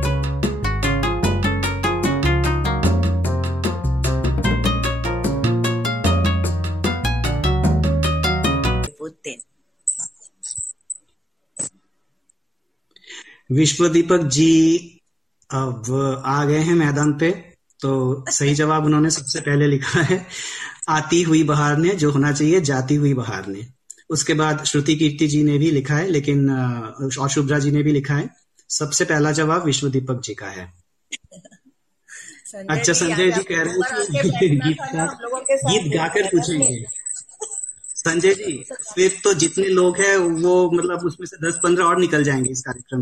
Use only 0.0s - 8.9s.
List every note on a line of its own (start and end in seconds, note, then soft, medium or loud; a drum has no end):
0.00 0.57 C#2 medium
0.00 0.36 C#3 medium
0.00 0.70 F4 medium
0.00 0.11 A#4 medium
0.00 1.50 C#5 medium
0.00 0.39 D#5 medium
0.00 high bongo medium
0.00 high conga soft
0.00 maracas medium
0.04 0.37 C#4 medium
0.04 1.23 B4 medium
0.23 high bongo soft
0.23 high conga soft
0.23 high timbale medium
0.23 maracas soft
0.43 0.76 G#3 medium
0.43 0.76 G#4 medium
0.43 high bongo medium
0.43 high conga medium
0.43 high timbale medium
0.43 low timbale medium
0.43 maracas medium
0.62 1.19 G#1 medium
0.62 0.90 F#4 medium
0.62 high bongo soft
0.62 high conga soft
0.62 maracas soft
0.83 1.00 C#3 medium
0.83 1.00 C#4 medium
0.83 2.11 F4 medium
0.83 high bongo medium
0.83 high conga soft
0.83 high timbale medium
0.83 maracas medium
1.03 1.36 F3 medium
1.03 1.36 F4 medium
1.03 1.50 G#4 medium
1.03 high bongo soft
1.03 high conga soft
1.03 high timbale medium
1.03 maracas soft
1.23 2.17 F#1 medium
1.23 1.69 B4 medium
1.23 high bongo soft
1.23 low bongo medium
1.23 high conga medium
1.23 low timbale medium
1.23 maracas medium
1.43 1.77 C#4 medium
1.43 1.69 A4 medium
1.43 1.77 C#5 medium
1.43 high conga medium
1.43 high timbale medium
1.43 maracas soft
1.63 3.47 A#4 medium
1.63 high bongo medium
1.63 high conga soft
1.63 high timbale medium
1.63 maracas medium
1.83 2.00 F3 medium
1.83 2.00 F4 medium
1.83 3.81 G#4 medium
1.83 high bongo soft
1.83 high conga soft
1.83 high timbale medium
1.83 maracas soft
2.03 2.20 C#3 medium
2.03 2.21 C#4 medium
2.03 2.31 F#4 medium
2.03 high bongo medium
2.03 high conga medium
2.03 low timbale medium
2.03 maracas medium
2.23 2.80 C#2 medium
2.23 2.57 F3 medium
2.23 2.57 F4 medium
2.23 4.44 F4 medium
2.23 high bongo soft
2.23 high conga soft
2.23 high timbale medium
2.23 maracas soft
2.44 4.79 D#4 medium
2.44 high bongo medium
2.44 high conga soft
2.44 high timbale medium
2.44 maracas medium
2.64 2.81 F#3 medium
2.64 5.44 A#3 medium
2.64 2.81 F#4 medium
2.64 high bongo soft
2.64 high conga soft
2.64 maracas soft
2.83 3.78 F2 medium
2.83 3.17 C#4 medium
2.83 3.17 C#5 medium
2.83 high bongo soft
2.83 low bongo medium
2.83 high conga medium
2.83 high timbale medium
2.83 low timbale medium
2.83 maracas medium
3.03 high conga medium
3.03 high timbale medium
3.03 maracas soft
3.25 3.58 C3 medium
3.25 3.58 C4 medium
3.25 high bongo medium
3.25 high conga soft
3.25 maracas medium
3.44 high bongo soft
3.44 high conga soft
3.44 high timbale medium
3.44 maracas soft
3.64 3.98 F3 medium
3.64 3.98 F4 medium
3.64 high bongo medium
3.64 high conga medium
3.64 high timbale medium
3.64 low timbale medium
3.64 maracas medium
3.84 4.21 C2 medium
3.84 high bongo soft
3.84 high conga soft
3.84 maracas soft
4.04 4.21 C3 medium
4.04 4.21 C4 medium
4.04 high bongo medium
4.04 high conga soft
4.04 high timbale medium
4.04 maracas medium
4.24 4.42 C2 medium
4.24 4.57 D#3 medium
4.24 4.57 D#4 medium
4.24 high bongo medium
4.24 high conga soft
4.24 high timbale medium
4.24 maracas soft
4.38 low bongo medium
4.43 5.38 A#1 medium
4.43 4.91 C5 medium
4.43 high conga medium
4.43 low timbale medium
4.43 maracas medium
4.51 low bongo medium
4.64 4.97 C#4 medium
4.64 4.97 C#5 medium
4.64 6.06 D#5 loud
4.64 low bongo medium
4.64 high conga medium
4.64 high timbale medium
4.64 maracas soft
4.83 5.64 C#5 medium
4.83 high bongo medium
4.83 high conga soft
4.83 high timbale medium
4.83 maracas medium
5.04 5.21 F3 medium
5.04 5.21 F4 medium
5.04 6.89 A#4 medium
5.04 high bongo soft
5.04 high conga soft
5.04 high timbale medium
5.04 maracas soft
5.24 5.41 C#3 medium
5.24 5.41 C#4 medium
5.24 high bongo medium
5.24 high conga medium
5.24 low timbale medium
5.24 maracas medium
5.43 6.00 A#2 medium
5.43 5.77 F3 medium
5.43 5.77 F4 medium
5.43 high bongo soft
5.43 high timbale medium
5.43 maracas soft
5.64 6.25 C#5 medium
5.64 high bongo medium
5.64 high conga soft
5.64 high timbale medium
5.64 maracas medium
5.84 6.00 G#3 medium
5.84 6.01 G#4 medium
5.84 6.85 F5 loud
5.84 high bongo soft
5.84 high conga soft
5.84 maracas soft
6.04 6.98 F2 medium
6.04 6.37 C#4 medium
6.04 6.37 C#5 medium
6.04 7.50 D#5 medium
6.04 high bongo soft
6.04 low bongo medium
6.04 high conga medium
6.04 high timbale medium
6.04 low timbale medium
6.04 maracas medium
6.24 7.91 C#5 medium
6.24 high conga medium
6.24 high timbale medium
6.24 maracas soft
6.44 6.77 D#3 medium
6.44 6.77 D#4 medium
6.44 high bongo medium
6.44 maracas medium
6.64 high bongo soft
6.64 high conga soft
6.64 high timbale medium
6.64 maracas soft
6.84 7.17 B3 medium
6.84 7.17 B4 medium
6.84 7.31 F5 medium
6.84 high bongo medium
6.84 high conga medium
6.84 high timbale medium
6.84 low timbale medium
6.84 maracas medium
7.03 7.41 A#1 medium
7.03 8.35 G#5 loud
7.03 high bongo soft
7.03 high conga soft
7.03 maracas soft
7.24 7.40 D3 medium
7.24 7.41 D4 medium
7.24 8.30 F#5 medium
7.24 high bongo medium
7.24 high conga soft
7.24 high timbale medium
7.24 maracas medium
7.43 7.62 C#2 medium
7.43 7.77 F#3 medium
7.43 7.77 F#4 medium
7.43 8.10 E5 medium
7.43 high bongo soft
7.43 high conga soft
7.43 high timbale medium
7.43 maracas soft
7.63 8.58 D#2 medium
7.63 high bongo soft
7.63 low bongo medium
7.63 high conga medium
7.63 low timbale medium
7.63 maracas medium
7.84 8.17 C#4 medium
7.84 8.17 C#5 medium
7.84 high conga medium
7.84 high timbale medium
7.84 maracas soft
8.03 8.44 D#5 medium
8.03 high bongo medium
8.03 high conga soft
8.03 high timbale medium
8.03 maracas medium
8.23 8.41 F#3 medium
8.23 8.41 F#4 medium
8.23 8.87 F5 loud
8.23 high bongo soft
8.23 high conga soft
8.23 high timbale medium
8.23 maracas soft
8.44 8.61 C#3 medium
8.44 8.61 C#4 medium
8.44 8.87 D#5 medium
8.44 high bongo medium
8.44 high conga medium
8.44 low timbale medium
8.44 maracas medium
8.63 8.87 A#1 medium
8.63 8.87 F#3 medium
8.63 8.87 F#4 medium
8.63 8.87 B4 medium
8.63 high bongo soft
8.63 high conga soft
8.63 high timbale loud
8.63 maracas soft
8.84 high timbale medium
8.84 maracas medium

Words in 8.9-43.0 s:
वो दिन। विश्व दीपक जी अब आ गए हैं मैदान पे तो सही जवाब उन्होंने सबसे पहले लिखा है आती हुई बहार ने जो होना चाहिए जाती हुई बहार ने उसके बाद श्रुति कीर्ति जी ने भी लिखा है लेकिन अ, और शुभ्रा जी ने भी लिखा है। सबसे पहला जवाब विश्व दीपक जी का है। संजय अच्छा संजय जी कह रहे हैं कि गीत गा गीत गाकर पूछेंगे। संजय जी फिर तो जितने लोग हैं वो मतलब उसमें से दस पंद्रह और निकल जाएँगे इस कार्यक्रम